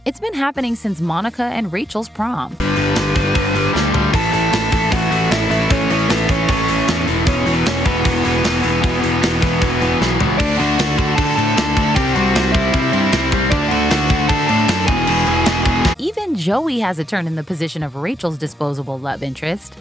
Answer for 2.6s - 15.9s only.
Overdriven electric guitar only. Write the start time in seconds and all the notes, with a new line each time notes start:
Already playing: G2 D3 G3
2.76 G2 D3 G3
2.96 G2 D3 G3
3.15 G2 D3 G3
3.34 G2 D3 G3
3.55 G2 D3 G3
3.74 G2 D3 G3
3.93 G2 D3 G3
4.13 A2 E3 A3
4.31 A2 E3 A3
4.51 A2 E3 A3
4.71 A2 E3 A3
4.90 A2 E3 A3
5.11 A2 E3 A3
5.31 A2 E3 A3
5.50 A2 E3 A3
5.70 A2 E3 A3
5.90 A2 E3 A3
6.09 A2 E3 A3
6.28 A2 E3 A3
6.48 A2 E3 A3
6.68 A2 E3 A3
6.88 A2 E3 A3
7.07 A2 E3 A3
7.26 E2 B2 E3
7.46 E2 B2 E3
7.66 E2 B2 E3
7.85 E2 B2 E3
8.05 E2 B2 E3
8.24 E2 B2 E3
8.44 E2 B2 E3
8.62 E2 B2 E3
8.82 E2 B2 E3
9.02 E2 B2 E3
9.21 E2 B2 E3
9.41 E2 B2 E3
9.61 E2 B2 E3
9.80 E2 B2 E3
10.00 E2 B2 E3
10.19 E2 B2 E3
10.39 D3 A3 D4
10.60 D3 A3 D4
10.79 D3 A3 D4
10.98 D3 A3 D4
11.17 D3 A3 D4
11.37 D3 A3 D4
11.56 D3 A3 D4
11.77 D3 A3 D4
11.96 C3 G3 C4
12.16 C3 G3 C4
12.34 C3 G3 C4
12.54 C3 G3 C4
12.73 C3 G3 C4
12.92 C3 G3 C4
13.12 C3 G3 C4
13.32 C3 G3 C4
13.51 D3 A3 D4
13.71 D3 A3 D4
13.91 D3 A3 D4
14.10 D3 A3 D4
14.29 D3 A3 D4
14.49 D3 A3 D4
14.69 D3 A3 D4
14.88 E2 B2 E3
15.08 E2 B2 E3
15.27 E2 B2 E3
15.47 E2 B2 E3
15.66 E2 B2 E3
15.85 E2 B2 E3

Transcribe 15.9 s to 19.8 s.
Even Joey has a turn in the position of Rachel's disposable love interest.